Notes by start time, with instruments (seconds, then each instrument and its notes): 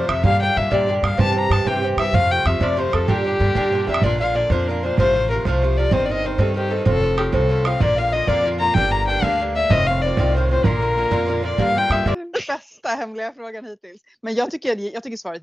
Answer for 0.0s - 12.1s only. Already playing: fiddle C5
0.08 upright bass F2, bouzouki C3 F3 A3 F4, fiddle E5, flute E5, bodhran
0.24 upright bass G2, bouzouki A#2 D3 D4 G4, flute F5, fiddle F5, bodhran
0.40 bouzouki A#2 D3 D4 G4, fiddle G5, bodhran
0.55 upright bass G2, bouzouki A#2 D3 D4 G4, fiddle E5
0.71 upright bass G2, bouzouki A#2 D3 D4 G4, flute D5, fiddle D5, bodhran
0.87 bouzouki A#2 D3 D4 G4, bodhran
1.02 upright bass G2, bouzouki A#2 D3 D4 G4, flute F5, fiddle F5, bodhran
1.17 upright bass G2, bouzouki C3 E3 C4 G4, flute A5, fiddle A5, bodhran
1.32 bouzouki C3 E3 C4, fiddle A5, bodhran
1.37 bouzouki G4, fiddle A#5
1.50 upright bass G2, bouzouki C3 E3 C4 G4, flute A5, fiddle A5, bodhran
1.64 upright bass G2, bouzouki C3 E3 C4 G4, flute G5, fiddle G5, bodhran
1.82 bouzouki C3 E3 C4 G4, bodhran
1.97 upright bass G2, bouzouki C3 E3 C4 G4, flute E5, fiddle E5, bodhran
2.12 upright bass F2, bouzouki C3 F3 A3 F4, flute F5, fiddle F5, bodhran
2.29 bouzouki C3 F3 A3 F4, fiddle G5
2.45 upright bass F2, bouzouki C3 F3 A3 F4, fiddle E5, bodhran
2.59 upright bass F2, bouzouki C3 F3 A3 F4, flute D5, fiddle D5, bodhran
2.76 bouzouki C3 F3 A3 F4, flute C5, fiddle C5, bodhran
2.91 upright bass F2, bouzouki C3 F3 A3 F4, flute A4, fiddle A4, bodhran
3.08 upright bass G2, bouzouki A#2 D3 D4 G4, flute G4, fiddle G4, bodhran
3.24 bouzouki A#2 D3 D4 G4, bodhran
3.39 upright bass G2, bouzouki A#2 D3 D4 G4
3.55 upright bass G2, bouzouki A#2 D3 D4 G4, bodhran
3.71 bouzouki A#2 D3 D4 G4, bodhran
3.88 upright bass F2, bouzouki A#2 D3 D4 G4, fiddle E5
3.94 bodhran
4.02 upright bass A#1, bouzouki A#2 D3 D4 F4, fiddle D5, bodhran
4.19 bouzouki A#2 D3 D4 F4, fiddle F5, bodhran
4.34 bouzouki A#2 D3 D4 F4, fiddle D5
4.50 upright bass F2, bouzouki A#2 D3 D4 F4, fiddle C5, bodhran
4.67 bouzouki A#2 D3 D4 F4, fiddle A#4
4.83 bouzouki A#2 D3 D4 F4, fiddle C5
4.98 upright bass A1, bouzouki C3 F3 A3 F4, fiddle C5, bodhran
5.14 bouzouki C3 F3 A3 F4, bodhran
5.30 bouzouki C3 F3 A3 F4, fiddle A#4
5.45 upright bass C2, bouzouki C3 F3 A3 F4, fiddle C5, bodhran
5.62 bouzouki C3 F3 A3 F4
5.77 bouzouki C3 F3 A3 F4, fiddle D5
5.91 upright bass G1, bouzouki G2 D#3 C4 D#4, fiddle C5, bodhran
6.05 bouzouki G2, fiddle D5, bodhran
6.10 bouzouki D#3 C4 D#4, fiddle D#5
6.23 bouzouki G2 D#3 C4 D#4, fiddle C5
6.38 upright bass G2, bouzouki G2 D#3 C4 D#4, fiddle A4, bodhran
6.54 bouzouki G2 D#3 C4 D#4, fiddle G4
6.68 bouzouki G2 D#3 C4 D#4, fiddle A4
6.85 upright bass F1, bouzouki A2 F3 C4 F4, fiddle A4, bodhran
7.01 bouzouki A2 F3 C4 F4, bodhran
7.17 bouzouki A2 F3 C4 F4, fiddle G4, bodhran
7.32 upright bass C2, bouzouki A2 F3 C4 F4, fiddle A4, bodhran
7.49 bouzouki A2 F3 C4 F4
7.65 bouzouki A2 F3 C4 F4, fiddle F5, bodhran
7.80 upright bass A#1, bouzouki A#2 D3 A#3 F4, flute D5, fiddle D5, bodhran
7.95 bouzouki A#2 D3 A#3 F4, flute F5, fiddle F5, bodhran
8.12 bouzouki A#2 D3 A#3 F4, flute D#5, fiddle D#5
8.27 upright bass F2, bouzouki A#2 D3 A#3 F4, flute D5, fiddle D5, bodhran
8.44 bouzouki A#2 D3 A#3 F4
8.59 bouzouki A#2 D3 A#3 F4, fiddle A#5, flute A#5
8.74 upright bass G1, bouzouki G2 D3 A#3 D4, fiddle G5, flute G5, bodhran
8.91 bouzouki G2 D3 A#3 D4, fiddle A#5, flute A#5, bodhran
9.07 bouzouki G2 D3 A#3 D4, fiddle G5, flute G5
9.22 upright bass D2, bouzouki G2 D3 A#3 D4, flute F5, fiddle F5, bodhran
9.41 bouzouki G2 D3 A#3 D4
9.55 bouzouki G2 D3 A#3 D4, flute E5, fiddle E5
9.69 upright bass F1, bouzouki A2 D#3 C4 F4, flute D#5, fiddle D#5, bodhran
9.86 bouzouki A2 D#3 C4, flute F5, fiddle F5, bodhran
9.90 bouzouki F4
10.01 bouzouki A2 D#3 C4, flute D5, fiddle D5
10.06 bouzouki F4
10.17 upright bass C2, bouzouki A2 D#3 C4 F4, bodhran
10.33 bouzouki A2 D#3 C4, flute C5, fiddle C5
10.38 bouzouki F4
10.48 bouzouki A2 D#3 C4, flute C5, fiddle C5
10.52 bouzouki F4
10.64 upright bass A#1, bouzouki A#2 D3 A#3 F4, flute A#4, fiddle A#4, bodhran
10.80 bouzouki A#2 D3 A#3 F4, bodhran
10.96 bouzouki A#2 D3 A#3 F4
11.11 upright bass F2, bouzouki A#2 D3 A#3 F4, bodhran
11.26 bouzouki A#2 D3 A#3 F4
11.42 bouzouki A#2 D3 A#3 F4, flute D5, fiddle D5
11.58 bouzouki G2 D3 A#3 F4, upright bass G2, flute F5, fiddle F5, bodhran
11.75 bouzouki G2 D3 A#3 F4, flute G5, fiddle G5, bodhran
11.90 upright bass G2, bouzouki G2 D3 A#3 F4, fiddle E5, bodhran
12.05 upright bass G2, bouzouki G2 D3 A#3 F4, flute D5, fiddle D5, bodhran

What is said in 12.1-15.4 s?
den bästa hemliga frågan hittills. Men jag tycker, jag tycker svaret